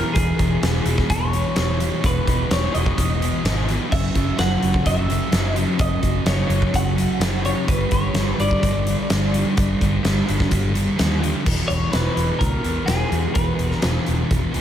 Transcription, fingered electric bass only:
0.16 0.32 E1 medium
0.39 0.55 E1 medium
0.63 0.79 E1 loud
0.85 1.02 E1 loud
1.10 1.42 E1 loud
1.57 1.89 E1 medium
2.04 2.20 E1 medium
2.28 2.43 E1 medium
2.51 2.67 E1 loud
2.75 2.91 E1 loud
2.98 3.30 E1 loud
3.44 3.77 G#1 loud
3.92 4.08 F#1 medium
4.15 4.31 F#1 medium
4.39 4.55 F#1 loud
4.63 4.79 F#1 loud
4.86 5.19 F#1 loud
5.33 5.65 F#1 loud
5.80 5.96 F#1 medium
6.03 6.20 F#1 medium
6.26 6.42 F#1 loud
6.49 6.66 F#1 loud
6.74 7.07 F#1 loud
7.20 7.53 F#1 medium
7.69 7.85 G1 medium
7.92 8.08 G1 medium
8.14 8.31 G1 loud
8.39 8.56 G1 medium
8.63 8.95 G1 loud
9.11 9.43 G1 medium
9.58 9.74 G1 medium
9.82 9.98 G1 medium
10.05 10.21 G1 medium
10.29 10.45 G1 loud
10.52 10.85 G1 loud
11.00 11.32 D#2 medium
11.47 11.61 E1 medium
11.70 11.84 E1 medium
11.93 12.08 E1 loud
12.17 12.31 E1 medium
12.41 12.55 C#2 loud
12.64 12.79 E2 medium
12.88 13.02 E1 loud
13.11 13.26 E2 medium
13.36 13.50 E1 medium
13.59 13.73 E1 medium
13.84 13.98 E1 medium
14.08 14.22 E1 medium
14.31 14.45 E1 loud
14.55 14.61 E1 medium

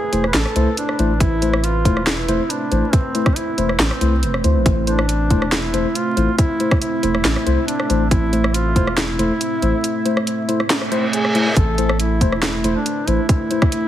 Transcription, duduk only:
0.00 0.27 G#4 loud
0.28 0.36 B4 medium
0.34 0.77 A4 loud
0.78 1.18 D4 loud
1.21 1.65 E4 loud
1.64 2.08 F4 loud
2.07 2.52 E4 loud
2.50 2.95 D4 loud
2.93 3.38 C4 loud
3.37 3.79 E4 medium
3.80 4.40 C4 medium
4.87 5.53 D4 loud
5.52 5.96 E4 loud
5.95 6.37 F4 loud
6.38 6.78 E4 loud
6.81 7.64 E4 loud
7.67 8.08 D4 loud
8.11 8.55 E4 loud
8.54 8.99 F4 loud
8.97 10.86 E4 loud
11.13 11.58 G#4 loud
11.57 11.99 A4 loud
12.00 12.40 E4 loud
12.43 12.73 E4 loud
12.76 13.09 D4 loud
13.08 13.29 E4 loud
13.29 13.88 E4 loud

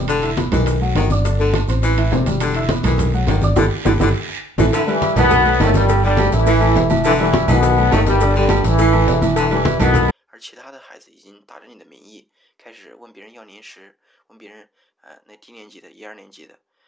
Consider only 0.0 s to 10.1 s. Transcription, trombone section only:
4.75 4.82 E3 medium
4.75 4.81 E4 medium
4.89 5.16 E3 loud
4.89 5.15 E4 medium
5.17 5.57 B2 loud
5.17 5.58 B3 loud
5.61 5.74 A2 medium
5.61 5.75 A3 loud
5.75 6.02 G2 medium
5.75 6.03 G3 loud
6.04 6.31 G2 medium
6.04 6.31 G3 loud
6.34 6.91 E3 loud
6.34 6.87 E4 medium
7.06 7.12 E3 loud
7.06 7.13 E4 medium
7.20 7.47 E3 medium
7.20 7.47 E4 medium
7.50 7.93 B2 loud
7.50 7.93 B3 loud
7.94 8.00 A2 medium
7.94 8.00 A3 loud
8.07 8.34 G2 medium
8.07 8.34 G3 medium
8.37 8.63 G2 medium
8.37 8.63 G3 loud
8.66 9.23 E3 loud
8.66 9.23 E4 medium
9.37 9.44 E3 medium
9.37 9.44 E4 medium
9.51 9.78 E3 medium
9.51 9.79 E4 medium
9.81 10.11 B2 medium
9.81 10.11 B3 loud

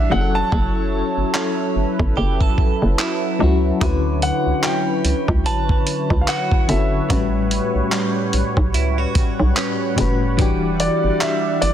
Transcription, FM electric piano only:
0.10 1.43 F#3 medium
0.10 1.44 C#4 medium
0.10 1.45 E4 medium
0.14 0.20 G#4 medium
0.21 1.49 A4 medium
3.39 3.70 F#3 medium
3.39 3.70 C#4 medium
3.39 3.71 E4 medium
3.44 3.72 F#4 medium
3.81 4.94 D3 medium
3.81 4.95 C#4 medium
3.81 4.95 E4 medium
3.81 4.96 F#4 medium
3.85 4.96 B4 medium
6.68 6.98 D3 medium
6.68 6.99 C#4 medium
6.68 6.99 E4 medium
6.68 7.00 F#4 medium
6.72 7.00 A4 medium
7.09 8.22 A2 medium
7.09 8.23 G3 medium
7.09 8.23 C#4 medium
7.09 8.24 F#4 medium
7.13 8.24 B4 medium
9.96 10.27 A2 medium
9.96 10.27 G3 medium
9.96 10.28 C#4 medium
9.96 10.28 F#4 medium
10.00 10.29 B4 loud
10.37 11.51 E3 medium
10.37 11.52 D4 medium
10.37 11.52 F#4 medium
10.41 11.53 G4 loud

